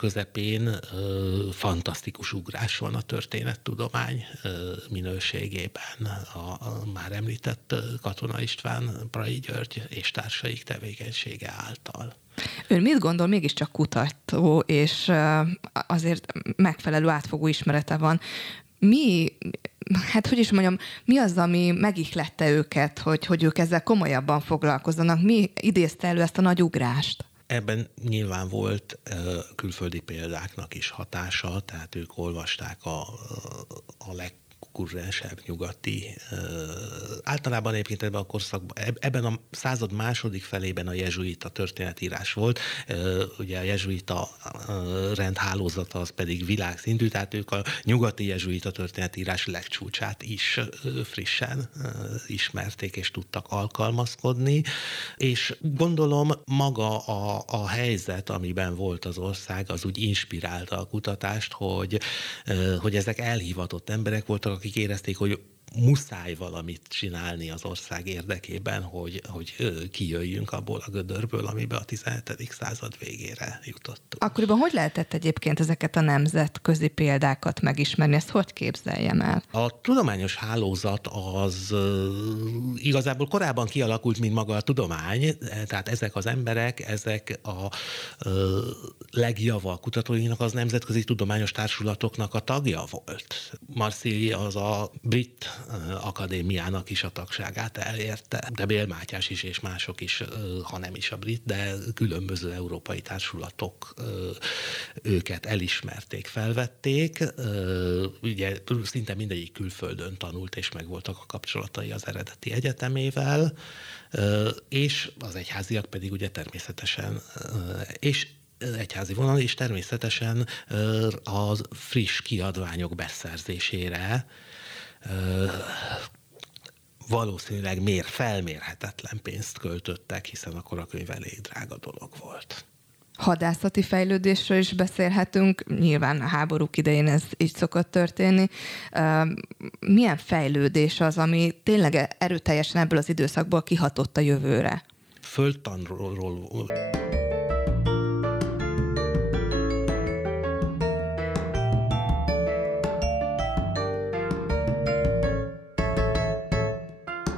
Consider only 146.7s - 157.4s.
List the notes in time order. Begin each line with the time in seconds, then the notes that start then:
Already playing: A2 E3 E4 E5
146.75 C5 E5, high conga
146.94 G3 G4 A4 C5 G5, high conga
147.12 D2 A#4 D5, high conga
147.30 A3 A4 A5, high conga
147.49 C2 E4 E5 E6, high conga
147.67 A#1, high conga
147.85 A#3 D4 F4 A#4 A#5, high conga
148.04 high conga
148.23 D3 D4 D5, high conga
148.41 high conga
148.59 D2 F3 F4 A4 F5, high conga
148.78 high conga, low conga
148.96 D4 G4 A#4 D5 D6, high conga
149.14 A1, high conga
149.33 G3 F4 G4 A4 G5, high conga
149.51 C#3 C#4 E4 A4 C#5, high conga
149.70 A4 C#5, high conga
149.88 E3 E4 A4 E5, high conga
150.06 E2 A4 C#5, high conga
150.25 G3 G4 G5, high conga
150.43 C#4 C#5 C#6, high conga
150.62 E2, high conga
150.81 A#3 A#4 E5 A#5, high conga
150.99 high conga
151.18 E3 E4 E5, high conga
151.36 high conga
151.54 A#2 G3 G4 E5 G5, high conga
151.72 high conga, low conga
151.91 E3 F5 G5 A5 E6, high conga, low conga
152.09 D2, high conga
152.28 D4 A4 D5 D6, high conga
152.46 E3 E4 E5, high conga
152.65 high conga
152.84 A3 A4 A5, high conga
153.02 D2 D5 F5, high conga
153.21 D4 D5 D6, high conga
153.38 A1 E4 E5 G5 E6, high conga
153.57 G1, high conga
153.75 D4 G4 A#4 D5 D6
153.94 high conga
154.13 F3 F4 F5, high conga
154.31 high conga
154.49 D2 A#3 A#4 D5 A#5, high conga
154.68 high conga, low conga
154.86 F4 A#4 D5 F5 F6, high conga, low conga
155.04 A1, high conga
155.23 C#4 A4 C#5 C#6, high conga
155.78 A1 A4 C#5 E5, high conga
155.97 A1 A4 C#5 E5, high conga
156.15 A1 A4 C#5 E5, high conga
156.52 A1 A4 C#5 E5, high conga
156.89 high conga
157.07 F4 F5 F6, high conga
157.27 high conga